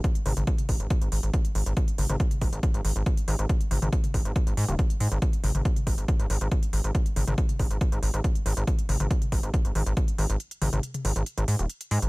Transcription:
0.04 kick, closed hi-hat
0.15 closed hi-hat
0.26 G#1, open hi-hat, mid tom
0.37 G#1, closed hi-hat, mid tom
0.47 kick, closed hi-hat
0.58 closed hi-hat, mid tom
0.69 G#1, kick, open hi-hat
0.80 G#1, closed hi-hat
0.90 kick, closed hi-hat
1.02 G#1, closed hi-hat
1.12 G#1, open hi-hat
1.23 G#1, closed hi-hat
1.34 kick, closed hi-hat
1.45 closed hi-hat
1.55 G#1, open hi-hat
1.66 G#1, closed hi-hat
1.77 kick, closed hi-hat
1.88 closed hi-hat
1.98 G#1, open hi-hat, mid tom
2.09 G#1, closed hi-hat, mid tom
2.20 kick, closed hi-hat
2.31 closed hi-hat, mid tom
2.41 G#1, kick, open hi-hat
2.53 G#1, closed hi-hat
2.63 kick, closed hi-hat
2.74 G#1, closed hi-hat
2.85 G#1, open hi-hat
2.96 G#1, closed hi-hat
3.06 kick, closed hi-hat
3.17 closed hi-hat
3.28 G#1, open hi-hat
3.39 G#1, closed hi-hat
3.49 kick, closed hi-hat
3.61 closed hi-hat
3.71 G#1, open hi-hat, mid tom
3.82 G#1, closed hi-hat, mid tom
3.93 kick, closed hi-hat
4.04 closed hi-hat, mid tom
4.14 G#1, kick, open hi-hat
4.25 G#1, closed hi-hat
4.36 kick, closed hi-hat
4.47 G#1, closed hi-hat
4.57 G#2, open hi-hat
4.68 D#1, closed hi-hat, mid tom
4.79 kick, closed hi-hat
4.90 closed hi-hat
5.00 G#2, open hi-hat
5.12 G#1, closed hi-hat
5.22 kick, closed hi-hat
5.33 closed hi-hat
5.44 G#1, open hi-hat, mid tom
5.55 G#1, closed hi-hat, mid tom
5.65 kick, closed hi-hat
5.76 closed hi-hat, mid tom
5.87 G#1, kick, open hi-hat
5.98 G#1, closed hi-hat
6.08 kick, closed hi-hat
6.20 G#1, closed hi-hat
6.30 G#1, open hi-hat
6.41 G#1, closed hi-hat
6.52 kick, closed hi-hat
6.63 closed hi-hat
6.73 G#1, open hi-hat
6.84 G#1, closed hi-hat
6.95 kick, closed hi-hat
7.06 closed hi-hat
7.16 G#1, open hi-hat, mid tom
7.27 G#1, closed hi-hat, mid tom
7.38 kick, closed hi-hat
7.49 closed hi-hat, mid tom
7.59 G#1, kick, open hi-hat
7.71 G#1, closed hi-hat
7.81 kick, closed hi-hat
7.92 G#1, closed hi-hat
8.03 G#1, open hi-hat
8.14 G#1, closed hi-hat
8.24 kick, closed hi-hat
8.35 closed hi-hat
8.46 G#1, open hi-hat
8.57 G#1, closed hi-hat
8.67 kick, closed hi-hat
8.79 closed hi-hat
8.89 G#1, open hi-hat, mid tom
9.00 G#1, closed hi-hat, mid tom
9.11 kick, closed hi-hat
9.22 closed hi-hat, mid tom
9.32 G#1, kick, open hi-hat
9.43 G#1, closed hi-hat
9.54 kick, closed hi-hat
9.65 G#1, closed hi-hat
9.75 G#1, open hi-hat
9.86 G#1, closed hi-hat
9.97 kick, closed hi-hat
10.08 closed hi-hat
10.18 G#1, open hi-hat
10.30 G#1, closed hi-hat
10.40 closed hi-hat
10.51 closed hi-hat
10.62 G#1, open hi-hat, mid tom
10.73 G#1, closed hi-hat, mid tom
10.83 closed hi-hat
10.94 closed hi-hat, mid tom
11.05 G#1, open hi-hat
11.16 G#1, closed hi-hat
11.26 closed hi-hat
11.38 G#1, closed hi-hat
11.48 G#2, open hi-hat
11.59 D#1, closed hi-hat
11.70 closed hi-hat
11.81 closed hi-hat
11.91 G#2, open hi-hat
12.02 G#1, closed hi-hat

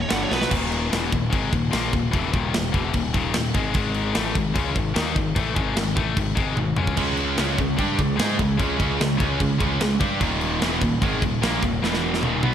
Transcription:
0.01 C#5
0.08 G1 G2 D3 G3 F#5, snare, crash
0.23 C#5
0.29 B1 B2 F#3 B3, snare
0.33 B4
0.42 snare
0.50 D#1 D#2 A#2 D#3, kick, crash
0.72 crash
0.89 E1 E2 B2 E3, snare, crash
1.10 D#1 D#2 A#2, kick, crash
1.30 G#1 G#2 D#3 G#3, kick, crash
1.51 D#1 D#2 A#2, kick, crash
1.71 A#1 A#2 F3 A#3, snare, crash
1.92 D#1 D#2 A#2, kick, crash
2.11 E1 E2 B2 E3, kick, crash
2.33 D#1 D#2 A#2 D#3, kick, crash
2.53 D#1 D#2 A#2, snare, crash
2.72 E1 E2 B2 E3, kick, crash
2.93 D#1 D#2 A#2, kick, crash
3.14 D#1 D#2 A#2 D#3, kick, crash
3.34 D#1 D#2 A#2, snare, crash
3.54 G#1 G#2 D#3 G#3, kick, crash
3.74 G#1 G#2 D#3 G#3, kick, crash
3.94 crash
4.14 A1 A2 E3 A3, snare, crash
4.35 G#1 G#2 D#3, kick, crash
4.54 C#2 C#3 G#3 C#4, kick, crash
4.74 G#1 G#2 D#3, kick, crash
4.94 D#2 D#3 A#3 D#4, snare, crash
5.15 G#1 G#2 D#3, kick, crash
5.35 A1 A2 E3 A3, kick, crash
5.55 G#1 G#2 D#3 G#3, kick, crash
5.75 G#1 G#2 D#3, snare, crash
5.96 A1 A2 E3 A3, kick, crash
6.14 G#1 G#2 D#3, kick, crash
6.35 G#1 G#2 D#3 G#3, kick, crash
6.56 G#1 G#2 D#3, high tom
6.76 C#2 C#3 G#3 C#4, mid tom
6.87 kick
6.96 C#2 C#3 G#3 C#4, kick, crash
7.17 crash
7.37 C#2 C#3 G#3 C#4, snare, crash
7.57 C#2 C#3 G#3, kick, crash
7.77 G2 G3 D4 G4, kick, crash
7.98 C#2 C#3 G#3, kick, crash
8.16 G#2 G#3 D#4 G#4, snare, crash
8.21 G#4
8.37 C#2 C#3 G#3, kick, crash
8.57 C#2 C#3 G#3 C#4, kick, crash
8.62 C#3
8.77 C#2 C#3 G#3 C#4, kick, crash
8.98 C#2 C#3 G#3, snare, crash
9.02 G#3
9.17 C#2 C#3 G#3 C#4, kick, crash
9.38 C#2 C#3 G#3, kick, crash
9.58 C#2 C#3 G#3 C#4, kick, crash
9.80 C#2 C#3 G#3, snare, crash
10.00 G2 G3 D4 G4, kick, crash
10.20 D#1 D#2 A#2 D#3, kick, crash
10.41 crash
10.61 E1 E2 B2 E3, snare, crash
10.82 D#1 D#2 A#2, kick, crash
11.02 G#1 G#2 D#3 G#3, kick, crash
11.22 D#1 D#2 A#2, kick, crash
11.42 A#1 A#2 F3 A#3, snare, crash
11.62 D#1 D#2 A#2, kick, crash
11.82 E1 E2 B2 E3, snare
11.94 snare
12.14 snare
12.22 D#1 D#2 A#2 D#3, high tom
12.43 B1 B2 F#3 B3, high tom

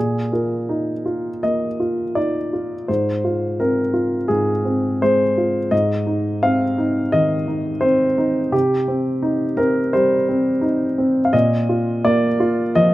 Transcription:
Already playing: A#2 G#4
0.32 F4 A#4
0.69 D#4
1.06 F4
1.43 A#3 D#5
1.80 F4
2.15 D#4 D5
2.53 F4
2.88 G#2 C5
3.24 F4
3.60 C4 A#4
3.94 F4
4.28 G#2 G#4
4.65 C4
5.02 G#3 C5
5.38 F4
5.71 G#2 D#5
6.07 D#4
6.43 C4 F5
6.78 D#4
7.12 D#3 D#5
7.48 D#4
7.81 C4 C5
8.18 D#4
8.52 C3 G4
8.88 C4
9.22 D#4
9.57 C4 A#4
9.93 G3 C5
10.29 C4
10.61 D#4
10.98 C4
11.25 F5
11.33 A#2 D#5
11.69 F4
12.05 A#3 D5
12.40 F4
12.75 F3 D#5

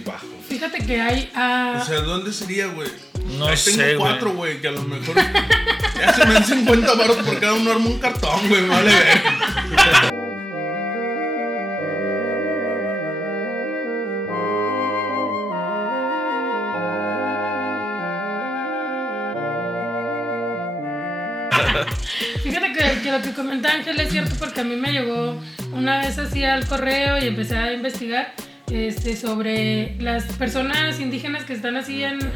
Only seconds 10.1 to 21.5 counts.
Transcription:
Already playing: G2 G4 A#4 G5
10.10 A#3
10.31 G3
10.52 D#3 C5 F5
10.74 G3
10.94 A#3 A#4
11.16 D#4
11.38 A#3 D5
11.58 G3
11.78 G2 D#3 C5 D#5
11.99 G3
12.20 A#3
12.39 D#4
12.59 A#3
12.80 G3
13.01 D#3 A#4
13.23 G3
13.44 A#3 C5
13.65 D#4
13.85 A#3 A#4
14.07 G3
14.27 G#2 F3 G#4 C6
14.48 G#3
14.69 C4 C5
14.89 D#4
15.09 C4 D5
15.30 G#3
15.50 F3 F4 D#5 A#5
15.71 G#3
15.91 C4 C5
16.10 D#4
16.31 C4 A#4
16.52 G#3
16.73 G#2 F3 C5 G#5
16.96 G#3
17.16 C4
17.35 D#4
17.56 C4
17.78 G#3
17.98 F3 D5 G5
18.22 G#3
18.42 C4 C5
18.65 D#4
18.87 C4 C5
19.10 G#3
19.34 A#2 D3 F4 D5 F5
19.58 F3
19.83 A#3
20.08 D4
20.31 A#3
20.56 F3
20.79 D3 D4
21.02 F3
21.28 A#3

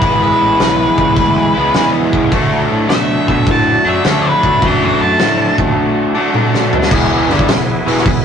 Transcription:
Already playing: E4 B4
0.01 G#1 E3 G#3 B3 E4 G#4, kick, open hi-hat
0.22 E4 B4
0.41 A1
0.59 B1, snare, open hi-hat
0.98 C#2, kick
1.17 D2, kick, open hi-hat
1.54 C#2 G#3 B3 E4
1.58 E3
1.73 E2 E3 G#3 B3 E4, snare, open hi-hat
2.13 C#2, kick
2.30 D2 D3 F#3 A3 D4 F#4, kick, open hi-hat
2.71 A2
2.89 B2 A4 E5, snare, open hi-hat
3.28 B2 G#4 E5, kick
3.46 A2 D5, kick, open hi-hat
3.51 A5
3.85 F#2 D3 F#3 A3 D4 G#4
3.89 E5
4.03 D2 D3 F#3 A3 D4, snare, open hi-hat
4.25 D4 B4
4.43 D2, kick
4.61 F#2 D3 F#3 A3 D4 F#4 A4, kick, open hi-hat
4.66 B4 E5
4.84 G#4 B4 E5
5.00 F#2 D5 A5
5.19 A2, snare, open hi-hat
5.58 D#2, kick
6.14 D3 F#3 A3 D4
6.32 D3 F#3 A3 D4, high tom
6.54 snare
6.73 mid tom
6.82 snare
6.88 E1 E2 B2 E3 B3 E4 G#4, kick, crash
7.30 G1 G2 D3 G3, open hi-hat
7.39 kick
7.48 E1 E2 B2, snare, open hi-hat
7.86 E1 E2 B2 E3, open hi-hat
7.97 snare
8.05 E1 E2 B2, kick, open hi-hat

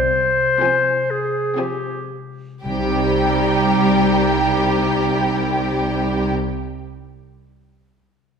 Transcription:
Already playing: C2 C3 G#3 F4 C5
0.62 F3 C4 G#5
1.11 G#4
1.57 F3 C4 G4 G#5
2.64 C2 C3 G3 D#4 G4 G5
2.71 G3
2.78 C4
2.86 G4
2.92 C5

